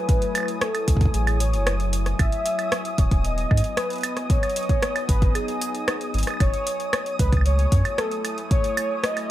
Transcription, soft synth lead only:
Already playing: B4
0.61 A4
1.14 G#4
1.40 C#5
2.19 E5
2.98 C#5
3.25 D#5
3.77 B4
4.30 C#5
5.09 B4
5.35 G#4
6.40 C#5
7.19 B4
7.46 C#5
7.98 A4
8.51 C#5
9.04 D#5

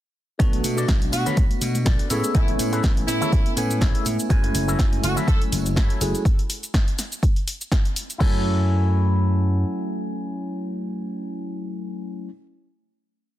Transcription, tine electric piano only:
0.39 A3 B3 D4 F#4
2.10 A3 B3 C#4 E4 G#4
2.34 A3 B3 C#4 E4 G#5
3.56 A3 B3 C#4 E4 G#5
4.30 F#3 A3 C#4 E4 G#5
6.01 F#3 A3 C#4 E4 G#4
8.20 F#3 A3 C#4 E4 G#5

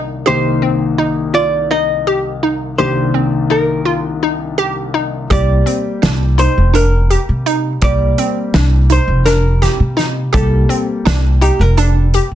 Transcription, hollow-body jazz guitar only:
0.27 C5
1.35 D5
1.71 D#5
2.78 C5
3.51 A#4
4.42 A4
5.32 D5
6.39 C5
6.75 A#4
7.84 D5
8.92 C5
9.26 A#4
10.34 A4
11.42 G4
11.61 A#4
11.77 A4

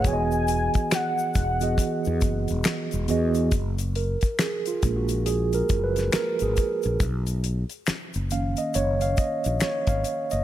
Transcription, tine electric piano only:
0.04 E3 B3 F#4 G#4 C#5
0.13 D#5
1.60 E3 B3 F#4 G#4 D#5
3.08 E3 B3 F#4 G#4 D#5
3.96 A#4
4.39 G#4
4.67 F4
4.83 F3 G#3 A#3
4.97 F#4
5.26 G#4
5.55 A#4
5.84 B4
6.13 A#4
6.43 G#4
8.31 D#3 A#3 C#4 F5
8.58 D#5
8.75 C#5
9.02 F5
9.18 D#5
9.62 C#5
9.88 F5
10.32 D#5

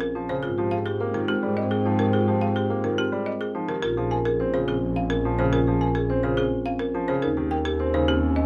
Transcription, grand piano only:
0.15 F3
0.30 C#3
0.58 F3
1.01 A#3
1.14 D#3
1.43 G3
1.86 F3
2.00 D#3
2.28 F3
2.70 A#3
2.84 D#3
3.12 G3
3.55 F3
3.68 D#3
3.97 F3
4.40 C4
4.54 C#3
5.25 F3
5.39 C#3
5.68 F3
6.10 C4
6.24 C#3
6.95 F3
7.09 C#3
7.37 D#3
7.80 C4
7.94 C#3

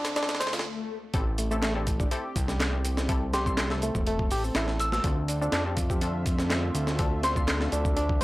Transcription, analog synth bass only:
1.14 A1
2.36 C2
3.95 E1
4.31 A1
4.55 A1
5.04 D2
5.53 F2
6.75 D2
7.72 D2

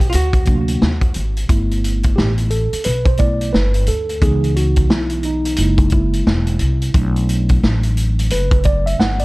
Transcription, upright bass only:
0.14 D2
0.82 D#2
1.16 G#1
1.50 G1
2.18 A1
2.73 muted upright bass stroke
2.86 B1
3.54 G1
3.88 D2
4.22 C#2
4.90 B1
5.58 F#1
6.27 E1
6.61 C2
6.94 B1
7.63 A1
8.32 F#1
8.99 G1

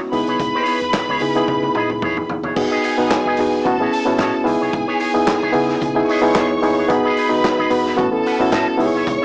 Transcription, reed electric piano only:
Already playing: B3 C#4 E4 F#4
0.12 B3 D#4 E4 G#4
1.20 B3 D#4 E4 G#4
1.35 B3 D#4 E4 G#4
2.56 B3 D#4 F#4 G#4
2.98 B3 D#4 F#4 B4
3.39 B3 D#4 F#4 G#4
3.65 B3 C#4 E4 F#4
3.79 B3 C#4 E4 G#4
4.05 B3 C#4 E4 F#4
4.44 B3 D#4 E4 G#4
5.14 B3 D#4 E4 G#4
5.52 B3 D#4 E4 G#4
5.95 B3 D#4 E4 G#4
6.22 B3 D#4 E4 G#4
6.62 B3 D#4 E4 G#4
6.89 B3 D#4 F#4 G#4
7.29 B3 D#4 F#4 B4
7.70 B3 D#4 F#4 B4
7.97 B3 C#4 E4 F#4
8.12 B3 C#4 E4 A4
8.40 B3 C#4 E4 F#4
8.78 B3 D#4 E4 G4
8.86 G#4

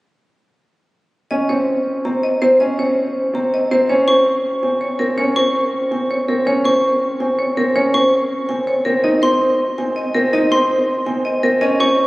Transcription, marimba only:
1.31 D#5
1.49 C#5
2.05 A#5
2.23 D#5
2.42 C5
2.60 D#5
2.79 C#5
3.35 A#5
3.54 D#5
3.71 C5
3.89 C#5
4.08 C5
4.63 G#5
4.81 C#5
4.99 A#4
5.18 C#5
5.36 C5
5.92 G#5
6.11 C#5
6.28 A#4
6.47 C#5
6.65 C5
7.20 G#5
7.39 C#5
7.57 A#4
7.76 C#5
7.94 C5
8.49 G#5
8.67 C#5
8.85 A#4
9.04 D#5
9.22 C5
9.78 G#5
9.96 D#5
10.14 A#4
10.33 D#5
10.52 C5
11.06 G#5
11.25 D#5
11.43 A#4
11.61 D#5
11.80 C#5

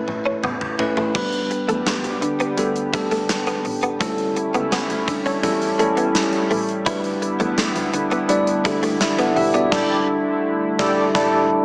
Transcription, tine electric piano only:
Already playing: A3 C#4 E4 B4
0.79 A3 C#4 E4 B4
1.15 G3 B3 D4 B4
2.57 G3 B3 D4 A4
2.93 G3 B3 D4 A4
4.00 G3 C#4 E4 A4
5.43 G3 C#4 E4 A4
5.79 G3 C#4 E4 A4
6.86 G3 D4 E4 B4
8.29 G3 D4 E4 D5
8.64 G3 D4 E4 A4
9.01 G4 E5
9.19 A4 F#5
9.36 G4 E5
9.54 F#4 D5
9.72 G3 D4 E4 A4
10.79 G3 D4 E4 A4
11.15 G3 D4 E4 A4

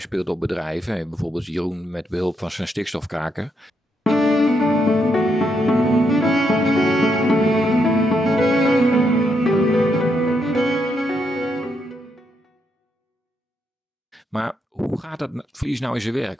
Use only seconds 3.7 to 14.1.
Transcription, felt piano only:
4.06 A3
4.60 D4
4.87 A3
5.14 F#4
5.41 A3
5.68 A3
6.22 E4
6.50 A3
6.76 F#4
7.03 A3
7.30 A3
7.84 E4
8.11 A3
8.38 B4
8.65 B3
8.93 B3
9.46 G4
9.73 B3
10.00 B4
10.27 B3
10.55 B3
11.09 F#4
11.36 B3
11.63 G4
11.91 B4
12.17 F#4
12.44 F#4

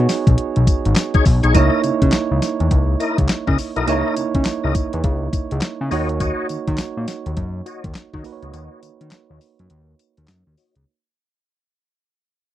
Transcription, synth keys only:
Already playing: B3 D#4 F#4 G#4 C#5
1.54 A#3 D#4 E4 C#5
3.87 A#3 D#4 E4 C#5
5.91 A#3 D#4 F#4 C#5
8.24 A#3 D#4 F#4 B4
8.32 C#5

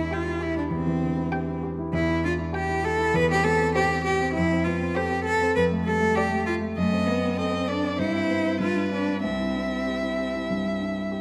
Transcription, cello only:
Already playing: E4
0.14 F4
0.43 E4
0.58 D4
0.72 C4
1.94 E4
2.25 F4
2.56 G4
2.85 A4
3.15 B4
3.31 G4
3.44 A4
3.75 G4
4.04 G4
4.34 E4
4.64 F4
4.95 G4
5.25 A4
5.56 B4
5.85 A4
6.16 G4
6.46 F4
6.77 A3
7.07 B3
7.37 C4
7.69 D4
7.99 E4
8.61 F4
8.92 D4
9.24 C4

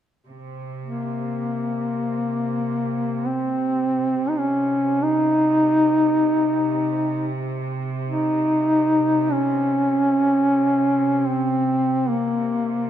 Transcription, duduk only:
0.83 A#3
3.27 C4
4.29 D#4
4.38 C#4
5.03 D#4
8.07 D#4
9.32 C#4
11.28 C4
12.09 A#3

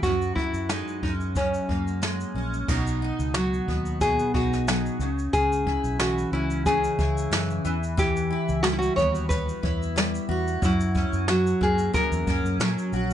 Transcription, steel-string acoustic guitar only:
Already playing: E3 G3 B3 E4
0.04 F#2 F#4
0.70 G#3
1.03 C#4
1.36 F#2
1.69 A#3
2.02 G#3
2.35 C#4
2.68 B2
3.02 D#4
3.35 F#3
3.68 B3
4.01 B2
4.35 D#4
4.68 F#3
5.01 C#3
5.33 C#3
5.67 E4
6.00 E3
6.33 C#4
6.67 C#3
6.99 E4
7.31 E3
7.65 E3
7.97 E3
8.30 E4
8.64 G3
8.97 B3
9.63 E4
9.96 G3
10.29 F#4
10.62 F#2
10.95 C#4
11.28 F#3
11.61 A#3
11.93 F#2
12.27 C#4
12.60 F#3
12.93 F#4

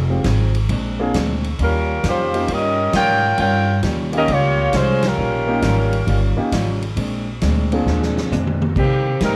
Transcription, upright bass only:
Already playing: F1
0.24 G#1
0.69 A#1
1.14 D2
1.59 D#2
2.03 F2
2.48 G2
2.93 G#2
3.38 G2
3.83 D#2
4.28 C#2
4.73 C2
5.18 A#1
5.62 G#1
6.07 G1
6.38 muted upright bass stroke
6.52 G#1
6.97 A#1
7.42 D2
7.86 D#2
8.31 F2
8.76 C3
9.21 G#2

